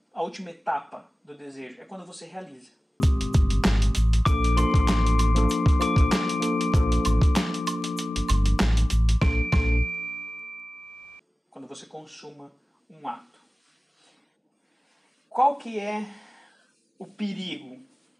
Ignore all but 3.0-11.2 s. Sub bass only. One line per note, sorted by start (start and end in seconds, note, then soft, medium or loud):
3.20 3.26 G1 soft
3.35 3.59 G1 medium
3.65 3.89 G#1 loud
3.96 4.20 A1 medium
4.26 4.64 A#1 loud
4.74 5.46 A1 loud
5.97 6.08 A#1 medium
6.74 6.98 A#1 loud
7.06 7.19 A1 medium
8.16 8.21 G1 soft
8.30 8.54 G1 medium
8.61 8.85 A1 loud
8.91 9.15 A1 medium
9.22 9.40 A#1 loud
9.53 9.81 A#1 loud